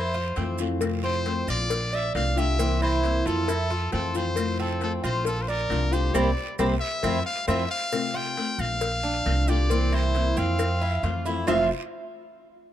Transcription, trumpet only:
Already playing: C5
1.04 C5
1.50 D5
1.95 E5
2.15 F5
2.39 E5
2.83 C5
3.27 A4
3.94 A4
4.17 C5
4.61 A4
4.83 A4
5.05 C5
5.27 A4
5.42 C5
5.49 A#4
5.93 C5
6.15 D5
6.80 E5
7.26 F5
7.49 E5
7.71 F5
8.16 G5
8.60 F5
9.49 D5
9.95 C5
10.38 F5
11.48 F5

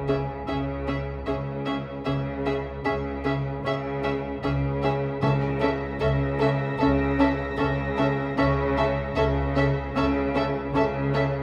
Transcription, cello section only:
Already playing: C#3
0.49 C#3
1.27 C#3
2.06 C#3
2.86 C#3
3.64 C#3
4.43 C#3
5.22 C#3
6.01 C#3
6.80 C#3
7.59 C#3
8.38 C#3
9.17 C#3
9.96 C#3
10.75 C#3

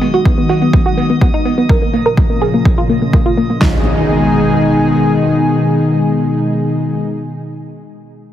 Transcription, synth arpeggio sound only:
0.01 B3
0.14 F#4
0.25 B3
0.38 B3
0.49 F#4
0.62 B3
0.73 B3
0.86 F#4
0.97 B3
1.10 B3
1.21 B3
1.34 D#4
1.45 B3
1.58 B3
1.69 A#4
1.82 A#3
1.94 A#3
2.06 A#4
2.17 A#3
2.30 A#3
2.41 G#4
2.54 A#3
2.66 A#3
2.78 F4
2.89 A#3
3.02 A#3
3.13 A#3
3.26 F4
3.37 A#3
3.50 A#3
3.61 D#4

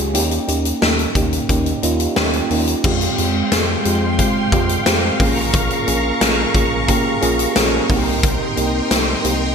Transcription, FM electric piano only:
Already playing: G#3 C#4 F4 G4 G#4
0.14 A#3 C#4 D#4 G4
0.47 A#3 C#4 D#4 G4
0.81 A#3 C#4 D#4 G4
1.15 A#3 C#4 D#4 G4
1.49 A#3 C#4 D#4 G4
1.83 A#3 C#4 D#4 F4
2.16 A#3 C#4 D#4 G4
2.50 A#3 C#4 D#4 G4
2.84 G#3 C4 F4 G4
3.18 G#3 C4 F4 G4
3.52 G#3 C4 F4 G#4
3.85 G#3 C4 F4 G4
4.19 G#3 C4 F4 G4
4.52 G#3 C4 F4 G4
4.86 G#3 C4 F4 G4
5.20 A#3 C#4 F4 G#4
5.87 A#3 C#4 F4 G#4
6.20 A#3 C#4 F4 G#4
6.55 A#3 C#4 F4 G#4
6.88 A#3 C#4 F4 G4
7.21 A#3 C#4 F4 G#4
7.55 A#3 C#4 F4 G#4
7.89 A#3 C4 D#4 F#4
7.96 G4
8.56 A#3 C4 D#4 G4
8.90 A#3 C4 D#4 G4
9.24 A#3 C4 D#4 G4

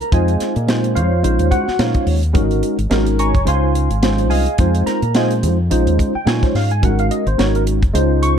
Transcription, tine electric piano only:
Already playing: A#4 A#5
0.11 G#3 C4 D#4 F4 G#4 C5 D#5 F5 G#5
0.67 G#3 C4 D#4 F4 C5
0.95 F4 C5 C#5 F5
1.23 G#3 C#4 D#4 F4 C5
1.51 F#4 F#5
1.78 G#3 C#4 D#4 F4 C5 C#5 F5
2.33 G#3 C#4 D#4 F#4 A#4
2.90 G#3 C#4 D#4 F#4 A#4
3.19 C#5 G#5 A#5 C#6
3.45 G#3 C#4 D#4 F4 C5 F5 G#5 C6
4.02 G#3 C#4 D#4 F4 C5
4.30 G#4 D#5 F5 G#5
4.58 G#3 C4 D#4 F4 C5
4.86 A#4 A#5
5.14 G#3 C4 D#4 F4 G#4 C5 D#5 F5 G#5
5.70 G#3 C#4 D#4 F4 C5
6.15 G5
6.26 G#3 C#4 D#4 F4 C#5 G#5
6.43 C5
6.56 F5
6.71 G#5
6.82 G#3 C#4 D#4 F#4 A#4 F#5
7.00 F5
7.11 D#5
7.27 C5
7.37 G#3 C#4 D#4 F#4 A#4 C#5
7.56 A#4
7.93 G#3 C#4 D#4 F4 C5
8.23 C#6

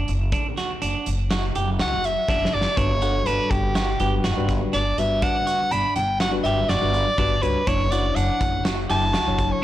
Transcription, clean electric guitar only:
Already playing: D4
0.33 D4
0.58 F#4
0.82 D4
1.31 F#4
1.56 G4
1.80 F#4
2.29 D4
2.78 D4
3.02 F#4
3.27 D4
3.75 F#4
4.00 G4
4.24 F#4
4.73 D4
5.22 D4
5.47 F#4
5.72 D4
6.21 F#4
6.46 G4
6.70 F#4
7.19 D4
7.68 D4
7.92 F#4
8.16 D4
8.65 F#4
8.90 G4
9.13 F#4

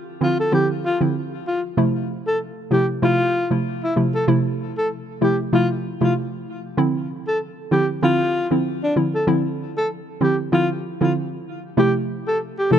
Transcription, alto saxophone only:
0.23 F4
0.40 A4
0.54 G4
0.85 F4
1.47 F4
2.27 A4
2.73 G4
3.04 F4
3.84 E4
4.15 A4
4.78 A4
5.23 G4
5.55 F4
6.03 F4
7.28 A4
7.73 G4
8.04 F4
8.83 D4
9.15 A4
9.77 A4
10.23 G4
10.54 F4
11.02 F4
11.79 G4
12.28 A4
12.59 G4
12.73 A4

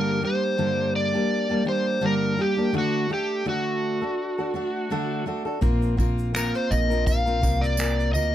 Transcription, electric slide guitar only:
Already playing: A#4
0.25 C5
0.96 D5
1.69 C5
2.06 A#4
2.41 G4
2.78 F#4
3.14 G4
3.49 F#4
6.36 A#4
6.55 C5
6.71 D#5
7.07 F5
7.61 D5
8.14 D#5

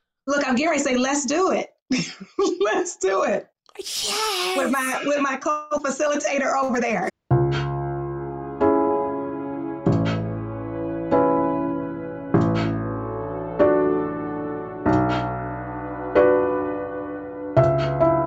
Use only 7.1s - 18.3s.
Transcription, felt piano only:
7.31 C#2
8.60 C#4 E4 G#4
9.87 A1
11.11 C#4 E4 B4
12.34 A1
13.59 D4 F#4 D5
14.86 B1
16.15 D4 F#4 B4 D5
17.57 C#2 E5
18.00 E4 E5

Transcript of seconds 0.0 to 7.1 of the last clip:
Look, I'm Gary say, let's do it. let's do it. Yes. With my with my co-facilitator over there.